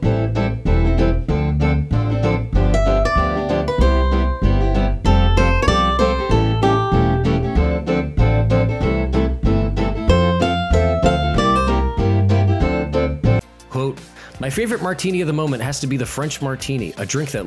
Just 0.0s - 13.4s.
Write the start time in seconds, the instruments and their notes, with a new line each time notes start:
0.02 upright bass A1, steel-string acoustic guitar E3 G3 C4 E4 A4
0.35 steel-string acoustic guitar E3 G3 C4 E4 A4
0.65 upright bass E1, steel-string acoustic guitar E3 G3 C4 E4 A4
0.84 steel-string acoustic guitar C4 E4 A4
0.98 steel-string acoustic guitar E3 G3 C4 E4 A4
1.28 upright bass D2, steel-string acoustic guitar D3 F3 C4 D4 A4
1.61 steel-string acoustic guitar D3 F3 C4 D4 A4
1.91 upright bass A1, steel-string acoustic guitar D3 F3 C4 D4 A4
2.10 steel-string acoustic guitar C4 D4 A4
2.23 steel-string acoustic guitar D3 F3 C4 D4 A4
2.53 upright bass G1, steel-string acoustic guitar D3 F3 B3 D4 G4
2.74 steel-string acoustic guitar E5
2.86 steel-string acoustic guitar D3 F3 B3 D4 G4
3.05 steel-string acoustic guitar D5
3.15 upright bass D2, steel-string acoustic guitar D3 F3 B3 D4 G4
3.36 steel-string acoustic guitar B3 D4 G4
3.49 steel-string acoustic guitar D3 F3 B3 D4 G4
3.68 steel-string acoustic guitar B4
3.78 upright bass C2, steel-string acoustic guitar C3 G3 B3 E4 G4 C5
4.11 steel-string acoustic guitar C3 G3 B3 E4 G4
4.42 upright bass G1, steel-string acoustic guitar C3 G3 B3 E4 G4
4.61 steel-string acoustic guitar B3 E4 G4
4.74 steel-string acoustic guitar C3 G3 B3 E4 G4
5.05 upright bass F1, steel-string acoustic guitar F3 G3 C4 F4 G4 A4
5.37 steel-string acoustic guitar F3 G3 C4 F4 G4 A4 C5
5.62 steel-string acoustic guitar C#5
5.67 upright bass C2, steel-string acoustic guitar F3 G3 C4 F4 G4 A4 D5
5.99 steel-string acoustic guitar F3 G3 C4 F4 G4 A4 C5
6.18 steel-string acoustic guitar C4 G4 A4
6.29 upright bass A1, steel-string acoustic guitar C#3 E3 G3 A3 C#4 E4 G4 A4
6.62 steel-string acoustic guitar C#3 E3 G3 A3 C#4 E4 G4 A4
6.92 upright bass E1, steel-string acoustic guitar C#3 E3 G3 A3 C#4 E4 G4 A4
7.24 steel-string acoustic guitar C#3 E3 G3 A3 C#4 E4 G4 A4
7.43 steel-string acoustic guitar A3 C#4 G4
7.55 upright bass D2, steel-string acoustic guitar D3 F3 C4 D4 A4
7.86 steel-string acoustic guitar D3 F3 C4 D4 A4
8.17 upright bass A1, steel-string acoustic guitar D3 F3 C4 D4 A4
8.50 steel-string acoustic guitar D3 F3 C4 D4 A4
8.69 steel-string acoustic guitar C4 D4 A4
8.81 upright bass C2, steel-string acoustic guitar C3 E3 G3 A3 C4 E4 A4
9.13 steel-string acoustic guitar C3 E3 G3 A3 C4 E4 A4
9.43 upright bass G1, steel-string acoustic guitar C3 E3 G3 A3 C4 E4 A4
9.76 steel-string acoustic guitar C3 E3 G3 A3 C4 E4 A4
9.95 steel-string acoustic guitar A3 E4 A4
10.08 upright bass F2, steel-string acoustic guitar F3 C4 F4 A4 C5
10.40 steel-string acoustic guitar F3 C4 F4 A4 F5
10.70 upright bass E2, steel-string acoustic guitar F3 C4 F4 A4 E5
11.02 upright bass D2, steel-string acoustic guitar F3 C4 F4 A4 F5
11.22 steel-string acoustic guitar C4 F4 A4
11.34 upright bass C2, steel-string acoustic guitar C3 G3 A#3 E4 G4 D5
11.55 steel-string acoustic guitar C5
11.67 steel-string acoustic guitar C3 G3 A#3 E4 G4 A#4
11.97 upright bass G2, steel-string acoustic guitar C3 G3 A#3 E4 G4
12.29 steel-string acoustic guitar C3 G3 A#3 E4 G4
12.47 steel-string acoustic guitar A#3 E4 G4
12.60 upright bass D2, steel-string acoustic guitar D3 F3 C4 D4 A4
12.93 steel-string acoustic guitar D3 F3 C4 D4 A4
13.24 upright bass A1, steel-string acoustic guitar D3 F3 C4 D4 A4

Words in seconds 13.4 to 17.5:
quote, My favorite martini of the moment has to be the French martini, a drink that